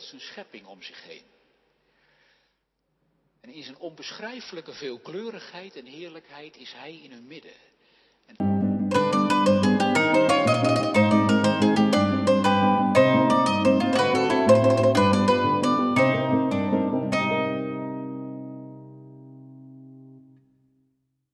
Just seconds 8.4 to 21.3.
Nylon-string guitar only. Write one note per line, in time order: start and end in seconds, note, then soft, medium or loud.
8.43 8.77 G2 medium
8.61 8.78 G3 soft
8.61 8.78 B3 soft
8.61 8.78 D4 medium
8.79 9.06 G3 soft
8.79 9.06 B3 soft
8.79 9.06 D4 soft
8.95 9.28 D3 medium
9.13 9.28 G3 soft
9.13 9.29 B3 soft
9.13 9.29 D4 soft
9.29 9.56 G3 soft
9.29 9.56 B3 soft
9.29 9.56 D4 soft
9.47 9.79 G2 medium
9.62 9.77 G3 medium
9.62 9.78 B3 soft
9.62 9.78 D4 medium
9.78 9.92 G3 soft
9.78 9.92 B3 soft
9.78 9.93 D4 soft
9.96 10.28 D#3 medium
10.13 10.27 C#4 soft
10.13 10.26 D#4 soft
10.13 10.27 G4 medium
10.28 10.55 C#4 soft
10.28 10.55 D#4 soft
10.28 10.55 G4 medium
10.45 10.77 A#2 medium
10.62 10.78 C#4 medium
10.62 10.78 D#4 soft
10.62 10.78 G4 medium
10.79 10.92 C#4 soft
10.79 10.92 D#4 soft
10.79 10.92 G4 soft
10.94 11.27 G#2 medium
11.11 11.25 G#3 medium
11.11 11.26 C4 soft
11.11 11.26 D#4 medium
11.26 11.54 G#3 soft
11.26 11.54 C4 soft
11.26 11.54 D#4 soft
11.43 11.76 D#3 medium
11.60 11.76 G#3 medium
11.60 11.77 C4 soft
11.60 11.77 D#4 medium
11.77 11.91 G#3 soft
11.77 11.91 C4 soft
11.77 11.91 D#4 soft
11.95 12.28 G2 medium
12.11 12.26 G3 soft
12.11 12.26 C4 soft
12.11 12.27 D4 medium
12.27 12.41 G3 soft
12.27 12.41 C4 soft
12.27 12.42 D4 soft
12.44 12.78 G2 medium
12.62 12.77 G3 soft
12.62 12.78 B3 soft
12.62 12.78 D4 medium
12.78 12.92 G3 soft
12.78 12.92 B3 soft
12.78 12.92 D4 soft
12.96 13.29 C3 medium
13.14 13.29 A#3 soft
13.14 13.29 C4 soft
13.14 13.29 D#4 medium
13.30 13.57 A#3 soft
13.30 13.57 C4 soft
13.30 13.57 D#4 soft
13.47 13.79 G2 medium
13.65 13.81 A#3 soft
13.65 13.81 C4 medium
13.65 13.81 D#4 medium
13.82 13.94 A#3 soft
13.82 13.95 C4 soft
13.82 13.95 D#4 medium
13.99 14.30 D3 medium
14.13 14.29 C4 soft
14.13 14.29 D4 soft
14.13 14.30 F#4 soft
14.30 14.56 C4 medium
14.30 14.57 D4 soft
14.30 14.57 F#4 medium
14.46 14.78 A2 medium
14.62 14.77 C4 medium
14.62 14.78 D4 soft
14.62 14.78 F#4 medium
14.79 14.92 C4 soft
14.79 14.92 D4 soft
14.79 14.92 F#4 medium
14.97 15.28 G2 medium
15.12 15.27 B3 soft
15.12 15.28 F4 soft
15.12 15.28 G4 medium
15.28 15.55 B3 medium
15.28 15.56 F4 soft
15.28 15.56 G4 medium
15.44 15.78 D3 medium
15.62 15.76 B3 medium
15.62 15.77 F4 medium
15.62 15.78 G4 medium
15.78 15.92 B3 soft
15.78 15.93 F4 soft
15.78 15.93 G4 soft
15.96 16.32 C3 medium
16.13 16.31 C4 soft
16.13 16.31 D#4 soft
16.13 16.32 A#4 medium
16.32 16.64 C4 medium
16.32 16.64 D#4 soft
16.32 16.64 A#4 medium
16.51 16.90 G2 medium
16.72 16.91 C4 medium
16.72 16.91 D#4 medium
16.72 16.92 A#4 medium
16.92 20.17 C3 soft
16.92 17.02 C4 soft
16.92 17.08 D#4 soft
16.92 17.09 A#4 soft
17.03 20.26 G3 medium
17.12 20.35 C4 soft
17.21 17.30 G4 soft
17.31 20.54 A#4 medium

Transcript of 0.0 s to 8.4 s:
zijn schepping om zich heen. En in zijn onbeschrijfelijke veelkleurigheid en heerlijkheid is hij in hun midden. En